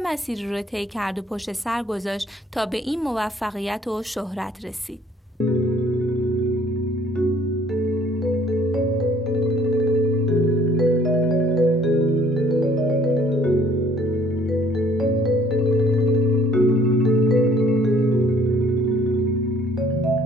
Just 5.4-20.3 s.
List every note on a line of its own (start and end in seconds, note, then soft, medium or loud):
5.47 5.58 F#2 soft
5.47 5.56 A3 soft
5.47 5.56 B3 soft
5.47 5.55 F#4 soft
5.55 5.68 F#2 soft
5.55 5.64 A3 soft
5.55 5.65 B3 soft
5.55 5.63 F#4 soft
5.63 5.73 A3 soft
5.63 5.72 B3 soft
5.63 5.71 F#4 soft
5.68 5.80 F#2 soft
5.68 5.79 B3 soft
5.68 5.78 F#4 soft
5.73 5.82 A3 soft
5.78 5.90 F#2 soft
5.78 5.91 A3 soft
5.78 5.87 B3 soft
5.78 5.87 F#4 soft
5.87 5.99 F#2 soft
5.87 5.95 B3 soft
5.87 5.94 F#4 soft
5.91 6.00 A3 soft
5.91 6.01 F#4 soft
5.95 6.04 B3 soft
5.99 6.09 F#2 soft
5.99 6.08 A3 soft
5.99 6.09 F#4 soft
6.04 6.12 B3 soft
6.08 6.21 F#2 soft
6.08 6.18 A3 soft
6.08 6.20 B3 soft
6.08 6.16 F#4 soft
6.16 6.27 A3 soft
6.16 6.23 F#4 soft
6.20 6.32 F#2 soft
6.20 6.28 B3 soft
6.20 6.31 F#4 soft
6.27 6.35 A3 soft
6.27 6.36 B3 soft
6.31 6.44 F#2 soft
6.31 6.39 F#4 soft
6.35 6.44 A3 soft
6.35 6.43 B3 soft
6.35 6.46 F#4 soft
6.43 6.56 F#2 soft
6.43 6.53 A3 soft
6.43 6.51 B3 soft
6.43 6.56 F#4 soft
6.51 6.62 A3 soft
6.51 6.59 B3 soft
6.56 6.67 F#2 soft
6.56 6.67 B3 soft
6.62 6.71 A3 soft
6.67 6.77 F#2 soft
6.67 6.80 A3 soft
6.67 6.75 B3 soft
6.75 6.87 F#2 soft
6.75 6.83 B3 soft
6.80 6.87 A3 soft
6.80 6.91 B3 soft
6.87 6.98 F#2 soft
6.87 6.95 A3 soft
6.91 7.01 B3 soft
6.95 7.07 F#2 soft
6.95 7.05 A3 soft
7.01 7.11 B3 soft
7.05 7.11 F#2 soft
7.05 7.11 A3 soft
7.16 7.67 F#2 soft
7.16 7.67 A3 soft
7.16 7.67 C#4 soft
7.16 7.67 F#4 medium
7.69 7.80 F#2 soft
7.69 7.79 A3 soft
7.69 7.78 C#4 soft
7.69 8.19 A4 medium
7.78 7.91 F#2 soft
7.78 7.88 A3 soft
7.78 7.85 C#4 soft
7.85 7.97 A3 soft
7.85 7.93 C#4 soft
7.91 8.02 F#2 soft
7.91 8.01 C#4 soft
7.97 8.05 A3 soft
8.01 8.13 F#2 soft
8.01 8.09 C#4 soft
8.05 8.15 A3 soft
8.05 8.17 C#4 soft
8.13 8.24 F#2 soft
8.13 8.25 A3 soft
8.13 8.25 C#4 soft
8.22 8.34 F#2 soft
8.22 8.35 A3 soft
8.22 8.32 C#4 soft
8.22 8.47 B4 medium
8.32 8.46 F#2 soft
8.32 8.44 A3 soft
8.32 8.41 C#4 soft
8.41 8.53 A3 soft
8.41 8.50 C#4 soft
8.46 8.57 F#2 soft
8.46 8.58 C#4 soft
8.46 8.73 A4 medium
8.53 8.61 A3 soft
8.57 8.71 F#2 soft
8.57 8.66 C#4 soft
8.61 8.71 A3 soft
8.66 8.71 C#4 soft
8.74 9.25 A2 soft
8.74 9.25 B3 soft
8.74 9.25 C#4 soft
8.74 8.99 C#5 medium
9.00 9.25 B4 medium
9.26 9.36 A2 soft
9.26 9.35 B3 soft
9.26 9.35 C#4 soft
9.26 9.35 A4 medium
9.35 9.46 A2 soft
9.35 9.43 B3 soft
9.35 9.42 C#4 soft
9.35 9.42 A4 medium
9.42 9.56 A2 soft
9.42 9.50 B3 soft
9.42 9.50 C#4 soft
9.42 9.50 A4 medium
9.50 9.59 B3 soft
9.50 9.57 C#4 soft
9.50 9.58 A4 medium
9.56 9.66 A2 soft
9.56 9.67 B3 soft
9.56 9.64 C#4 soft
9.56 9.65 A4 medium
9.64 9.77 A2 soft
9.64 9.75 B3 soft
9.64 9.73 C#4 soft
9.64 9.73 A4 medium
9.73 9.83 B3 soft
9.73 9.80 C#4 soft
9.73 9.80 A4 medium
9.77 9.87 A2 soft
9.77 9.88 C#4 soft
9.77 9.87 A4 medium
9.83 9.95 A2 soft
9.83 9.90 B3 soft
9.87 9.98 B3 soft
9.87 9.96 C#4 soft
9.87 9.95 A4 medium
9.95 10.05 A2 soft
9.95 10.05 B3 soft
9.95 10.04 C#4 soft
9.95 10.00 A4 medium
10.04 10.14 A2 soft
10.04 10.13 B3 soft
10.04 10.12 C#4 soft
10.12 10.25 A2 soft
10.12 10.21 B3 soft
10.12 10.19 C#4 soft
10.19 10.25 B3 soft
10.19 10.25 C#4 soft
10.28 10.37 E3 soft
10.28 10.36 B3 soft
10.28 10.36 F#4 soft
10.28 10.77 G#4 medium
10.36 10.47 E3 soft
10.36 10.44 B3 soft
10.36 10.43 F#4 soft
10.43 10.51 B3 soft
10.43 10.50 F#4 soft
10.47 10.58 E3 soft
10.47 10.59 B3 soft
10.47 10.57 F#4 soft
10.57 10.68 E3 soft
10.57 10.67 B3 soft
10.57 10.64 F#4 soft
10.64 10.77 E3 soft
10.64 10.75 B3 soft
10.64 10.71 F#4 soft
10.71 10.77 F#4 soft
10.75 10.87 E3 soft
10.75 10.83 B3 soft
10.75 10.85 F#4 soft
10.79 10.92 B3 soft
10.79 11.04 B4 medium
10.85 10.96 E3 soft
10.85 10.92 F#4 soft
10.92 11.00 B3 soft
10.92 11.00 F#4 soft
10.96 11.06 E3 soft
10.96 11.08 F#4 soft
11.00 11.08 B3 soft
11.05 11.14 E3 soft
11.05 11.16 B3 soft
11.05 11.15 F#4 soft
11.05 11.30 D#5 medium
11.14 11.24 E3 soft
11.14 11.23 B3 soft
11.14 11.22 F#4 soft
11.22 11.32 E3 soft
11.22 11.32 B3 soft
11.22 11.29 F#4 soft
11.29 11.40 E3 soft
11.29 11.40 B3 soft
11.29 11.36 F#4 soft
11.29 11.56 C#5 medium
11.36 11.49 E3 soft
11.36 11.48 B3 soft
11.36 11.44 F#4 soft
11.44 11.51 F#4 soft
11.48 11.58 E3 soft
11.48 11.56 B3 soft
11.48 11.58 F#4 soft
11.56 11.67 E3 soft
11.56 11.64 B3 soft
11.56 11.65 F#4 soft
11.56 11.82 B4 medium
11.64 11.79 E3 soft
11.64 11.71 B3 soft
11.64 11.73 F#4 soft
11.71 11.79 B3 soft
11.71 11.79 F#4 soft
11.83 11.93 C#3 soft
11.83 11.92 B3 soft
11.83 11.92 E4 soft
11.83 12.34 G#4 medium
11.92 12.02 C#3 soft
11.92 12.01 B3 soft
11.92 12.01 E4 soft
12.01 12.13 C#3 soft
12.01 12.08 B3 soft
12.01 12.09 E4 soft
12.08 12.15 B3 soft
12.08 12.17 E4 soft
12.13 12.22 C#3 soft
12.13 12.24 B3 soft
12.17 12.25 E4 soft
12.22 12.31 C#3 soft
12.22 12.32 B3 soft
12.22 12.32 E4 soft
12.31 12.39 C#3 soft
12.31 12.40 B3 soft
12.31 12.40 E4 soft
12.37 12.48 C#3 soft
12.37 12.49 B3 soft
12.37 12.48 E4 soft
12.37 12.50 A4 medium
12.48 12.56 C#3 soft
12.48 12.58 B3 soft
12.48 12.56 E4 soft
12.48 12.64 B4 medium
12.56 12.65 C#3 soft
12.56 12.65 B3 soft
12.56 12.63 E4 soft
12.62 12.74 C#3 soft
12.62 12.72 B3 soft
12.62 12.72 E4 soft
12.62 12.76 C#5 medium
12.72 12.83 C#3 soft
12.72 12.80 B3 soft
12.72 12.79 E4 soft
12.77 12.88 B3 soft
12.77 12.86 E4 soft
12.77 12.90 D#5 medium
12.83 12.91 C#3 soft
12.83 12.93 E4 soft
12.88 13.01 C#3 soft
12.88 12.96 B3 soft
12.88 13.03 C#5 medium
12.93 13.03 B3 soft
12.93 13.01 E4 soft
13.01 13.10 C#3 soft
13.01 13.12 B3 soft
13.01 13.10 E4 soft
13.01 13.17 B4 medium
13.10 13.19 C#3 soft
13.10 13.20 B3 soft
13.10 13.18 E4 soft
13.17 13.29 C#3 soft
13.17 13.27 B3 soft
13.17 13.26 E4 soft
13.17 13.30 A4 medium
13.26 13.40 C#3 soft
13.26 13.35 B3 soft
13.26 13.35 E4 soft
13.32 13.40 B3 soft
13.32 13.40 E4 soft
13.32 13.45 G#4 medium
13.44 13.95 F#2 soft
13.44 13.96 A3 soft
13.44 13.96 E4 soft
13.44 13.95 F#4 medium
13.97 14.06 F#2 soft
13.97 14.06 A3 soft
13.97 14.06 E4 soft
13.97 14.47 A4 medium
14.06 14.16 F#2 soft
14.06 14.14 A3 soft
14.06 14.14 E4 soft
14.14 14.26 F#2 soft
14.14 14.23 A3 soft
14.14 14.22 E4 soft
14.22 14.35 F#2 soft
14.22 14.31 A3 soft
14.22 14.31 E4 soft
14.31 14.39 A3 soft
14.31 14.37 E4 soft
14.35 14.43 F#2 soft
14.35 14.45 E4 soft
14.39 14.46 A3 soft
14.43 14.54 F#2 soft
14.43 14.54 A3 soft
14.43 14.53 E4 soft
14.49 14.73 B4 medium
14.53 14.63 F#2 soft
14.53 14.63 A3 soft
14.53 14.61 E4 soft
14.61 14.73 F#2 soft
14.61 14.70 A3 soft
14.61 14.67 E4 soft
14.67 14.78 A3 soft
14.67 14.74 E4 soft
14.73 14.82 F#2 soft
14.73 14.82 E4 soft
14.73 14.99 A4 medium
14.78 14.97 F#2 soft
14.78 14.86 A3 soft
14.78 14.90 E4 soft
14.86 14.93 A3 soft
14.86 14.97 E4 soft
14.93 14.97 A3 soft
15.00 15.49 A2 soft
15.00 15.49 B3 soft
15.00 15.49 C#4 soft
15.00 15.24 C#5 medium
15.25 15.50 B4 medium
15.51 15.61 A2 soft
15.51 15.59 B3 soft
15.51 15.59 C#4 soft
15.51 15.59 A4 medium
15.59 15.71 A2 soft
15.59 15.67 B3 soft
15.59 15.67 C#4 soft
15.59 15.66 A4 medium
15.66 15.76 B3 soft
15.66 15.75 C#4 soft
15.66 15.73 A4 medium
15.71 15.81 A2 soft
15.71 15.79 A4 medium
15.75 15.84 B3 soft
15.75 15.82 C#4 soft
15.79 15.89 A2 soft
15.79 15.91 C#4 soft
15.79 15.87 A4 medium
15.84 15.92 B3 soft
15.84 15.94 A4 medium
15.89 15.98 A2 soft
15.89 16.00 B3 soft
15.89 15.99 C#4 soft
15.94 16.00 A4 medium
15.98 16.08 A2 soft
15.98 16.08 B3 soft
15.98 16.06 C#4 soft
15.98 16.07 A4 medium
16.06 16.18 A2 soft
16.06 16.15 B3 soft
16.06 16.14 C#4 soft
16.06 16.15 A4 medium
16.14 16.26 A2 soft
16.14 16.24 B3 soft
16.14 16.22 C#4 soft
16.14 16.24 A4 medium
16.22 16.33 B3 soft
16.22 16.30 C#4 soft
16.26 16.35 A2 soft
16.26 16.38 C#4 soft
16.33 16.44 A2 soft
16.33 16.41 B3 soft
16.38 16.50 B3 soft
16.38 16.46 C#4 soft
16.44 16.50 A2 soft
16.44 16.50 C#4 soft
16.53 16.63 B2 medium
16.53 16.62 A3 soft
16.53 16.61 C#4 soft
16.53 17.03 F#4 medium
16.61 16.72 B2 soft
16.61 16.70 A3 soft
16.61 16.69 C#4 soft
16.69 16.82 B2 soft
16.69 16.77 A3 soft
16.69 16.76 C#4 soft
16.76 16.86 A3 soft
16.76 16.85 C#4 soft
16.82 16.92 B2 soft
16.82 16.94 A3 soft
16.82 16.93 C#4 soft
16.92 17.00 B2 soft
16.92 17.02 A3 soft
16.92 17.01 C#4 soft
17.00 17.09 B2 soft
17.00 17.10 A3 soft
17.00 17.08 C#4 soft
17.05 17.18 B2 soft
17.05 17.15 C#4 soft
17.05 17.30 A4 medium
17.10 17.18 A3 soft
17.15 17.27 B2 soft
17.15 17.27 A3 soft
17.15 17.22 C#4 soft
17.22 17.30 C#4 soft
17.27 17.37 B2 soft
17.27 17.35 A3 soft
17.27 17.37 C#4 soft
17.31 17.56 B4 medium
17.35 17.47 B2 soft
17.35 17.43 A3 soft
17.35 17.45 C#4 soft
17.43 17.57 B2 soft
17.43 17.51 A3 soft
17.43 17.52 C#4 soft
17.51 17.61 A3 soft
17.51 17.60 C#4 soft
17.57 17.66 B2 soft
17.57 17.68 A3 soft
17.57 17.68 C#4 soft
17.57 17.83 A4 medium
17.66 17.76 B2 soft
17.66 17.77 A3 soft
17.66 17.75 C#4 soft
17.75 17.84 B2 soft
17.75 17.85 A3 soft
17.75 17.83 C#4 soft
17.83 17.95 B2 soft
17.83 17.93 A3 soft
17.83 17.91 C#4 soft
17.83 18.11 G#4 medium
17.91 18.02 A3 soft
17.91 17.99 C#4 soft
17.95 18.04 B2 soft
17.95 18.08 C#4 soft
18.02 18.08 B2 soft
18.02 18.08 A3 soft
18.12 18.22 F#2 soft
18.12 18.20 A3 soft
18.12 18.20 B3 soft
18.12 18.21 F#4 soft
18.20 18.31 F#2 soft
18.20 18.29 A3 soft
18.20 18.29 B3 soft
18.20 18.29 F#4 soft
18.29 18.40 F#2 soft
18.29 18.38 A3 soft
18.29 18.37 B3 soft
18.29 18.37 F#4 soft
18.37 18.50 F#2 soft
18.37 18.46 A3 soft
18.37 18.44 B3 soft
18.37 18.46 F#4 soft
18.44 18.55 A3 soft
18.44 18.53 B3 soft
18.44 18.53 F#4 soft
18.50 18.59 F#2 soft
18.50 18.62 B3 soft
18.50 18.61 F#4 soft
18.55 18.64 A3 soft
18.59 18.69 F#2 soft
18.59 18.70 B3 soft
18.59 18.69 F#4 soft
18.64 18.71 A3 soft
18.69 18.78 F#2 soft
18.69 18.80 A3 soft
18.69 18.78 B3 soft
18.69 18.77 F#4 soft
18.77 18.88 F#2 soft
18.77 18.88 A3 soft
18.77 18.86 B3 soft
18.77 18.84 F#4 soft
18.84 18.97 F#2 soft
18.84 18.96 A3 soft
18.84 18.95 B3 soft
18.84 18.91 F#4 soft
18.91 19.03 B3 soft
18.91 18.98 F#4 soft
18.96 19.07 F#2 soft
18.96 19.04 A3 soft
18.96 19.06 F#4 soft
19.03 19.16 F#2 soft
19.03 19.11 A3 soft
19.03 19.10 B3 soft
19.03 19.14 F#4 soft
19.10 19.19 A3 soft
19.10 19.19 B3 soft
19.10 19.18 F#4 soft
19.16 19.26 F#2 soft
19.16 19.27 A3 soft
19.16 19.27 B3 soft
19.26 19.36 F#2 soft
19.26 19.35 A3 soft
19.26 19.35 B3 soft
19.35 19.46 F#2 soft
19.35 19.43 A3 soft
19.35 19.44 B3 soft
19.43 19.56 F#2 soft
19.43 19.51 A3 soft
19.43 19.52 B3 soft
19.51 19.59 A3 soft
19.51 19.60 B3 soft
19.56 19.65 F#2 soft
19.56 19.67 A3 soft
19.56 19.67 B3 soft
19.65 19.73 F#2 soft
19.65 19.73 A3 soft
19.65 19.73 B3 soft
19.77 20.26 C#3 soft
19.77 20.03 C#5 medium
19.91 20.12 E3 soft
20.04 20.25 B3 soft
20.04 20.26 E5 medium
20.18 20.26 E3 soft